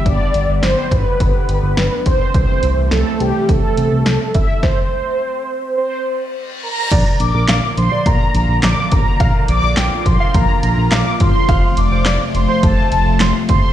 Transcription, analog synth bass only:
\new Staff \with { instrumentName = "Analog synth bass" } { \clef bass \time 4/4 \key bes \lydian \tempo 4 = 105 g,,16 r16 g,,16 g,,16 g,,16 r16 g,,16 r16 g,,16 r16 g,,16 g,,16 g,,16 r16 b,,16 r16 | c,16 r16 c,16 c,16 c,16 r16 c,16 r16 c,16 r16 c,16 c,16 c,16 r16 g,,16 r16 | r1 | bes,,16 r16 bes,,16 bes,,16 bes,,16 r16 bes,,16 r16 bes,,16 r16 bes,,16 bes,,16 bes,,16 r16 a,,16 r16 |
bes,,16 r16 bes,,16 bes,,16 bes,,16 r16 bes,,16 r16 bes,,16 r16 bes,,16 bes,,16 bes,,16 r16 g,,16 r16 | f,,16 r16 f,,16 f,,16 f,,16 r16 f,,16 r16 f,,16 r16 f,,16 f,,16 f,,16 r16 g,,16 r16 | }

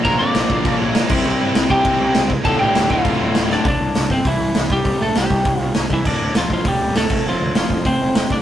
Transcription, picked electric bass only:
\new Staff \with { instrumentName = "Picked electric bass" } { \clef bass \time 4/4 \key c \mixolydian \tempo 4 = 200 bes,,8 f,8 bes,,8 bes,,8 bes,,8 bes,,8 bes,8 c,8 | c,8 g,8 c,8 c,8 c,8 c,8 cis,4 | d,,8 a,,8 d,,8 d,,8 d,,8 d,,8 d,,4 | c,8 c,8 c,8 g,,8 c,8 c,8 c,8 c,8 |
c,8 bes,,8 c,8 c,8 c,8 c,8 c,8 c,8 | d,,8 d,,8 d,,8 a,,8 d,,8 d,,8 d,,8 f,,8 | f,,8 d,8 f,,8 f,,8 f,,8 f,,8 f,,8 f,,8 | }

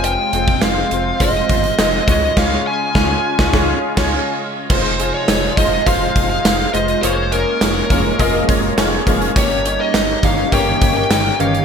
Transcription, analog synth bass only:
\new Staff \with { instrumentName = "Analog synth bass" } { \clef bass \time 4/4 \key f \minor \tempo 4 = 103 f,,8 f,,8 f,,8 f,,8 f,,8 g,,8 f,,8 des,8 | des,8 r8 des,8 r16 des,16 des,8 r16 des,8 r8. | f,,4 f,,8 f,,8 f,,8 f,,8 f,,8 f,,8 | f,,4 f,,8 f,,8 f,,8 f,,8 f,,8 f,,8 |
g,,4 g,,8 g,,8 g,,8 g,,8 g,,8 g,,8 | }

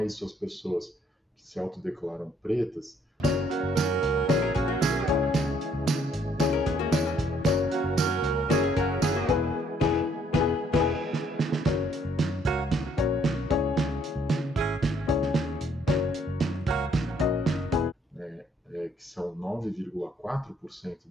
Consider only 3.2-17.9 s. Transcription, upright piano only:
<<
  \new Staff \with { instrumentName = "Upright piano" } { \time 4/4 \key fis \mixolydian \tempo 4 = 114 <cis' fis' ais' cis''>4~ <cis' fis' ais' cis''>16 r8. <cis' fis' ais' cis''>4~ <cis' fis' ais' cis''>16 r16 <cis' e' gis' cis''>8~ | <cis' e' gis' cis''>4 r4 <cis' e' gis' cis''>4~ <cis' e' gis' cis''>16 r8. | <cis' fis' ais' cis''>4~ <cis' fis' ais' cis''>16 r8. <cis' fis' ais' cis''>4~ <cis' fis' ais' cis''>16 r16 <b e' gis' b'>8 | r8 <e b e' gis' b'>8 r8 <b e' gis' b'>8 r16 <b e' gis' b'>8 r4 r16 |
<cis' fis' ais' cis''>4~ <cis' fis' ais' cis''>16 r4 r16 <cis' fis' ais' cis''>4 <cis' e' gis' cis''>8~ | <cis' e' gis' cis''>4 r4. <cis' e' gis' cis''>4 r8 | <cis' fis' ais' cis''>4~ <cis' fis' ais' cis''>16 r4 r16 <cis' fis' ais' dis''>4 <b e' gis' b'>8 | }
  \new Staff \with { instrumentName = "Upright piano" } { \clef bass \time 4/4 \key fis \mixolydian r2. r8 cis8~ | cis4 r2 cis''4 | r2. r8 e8 | r1 |
r2. r8 cis8~ | cis4 r2. | r2. r8 e8 | }
>>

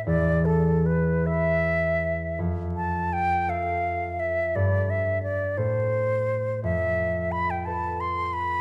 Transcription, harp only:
\new Staff \with { instrumentName = "Harp" } { \time 6/8 \key f \lydian \tempo 4. = 57 <e, b' d'' e''>4. <b' e''>4. | f,4. <a' e''>4. | <g, a' d''>4. <a, a'>4. | f,4. <a' b'>4. | }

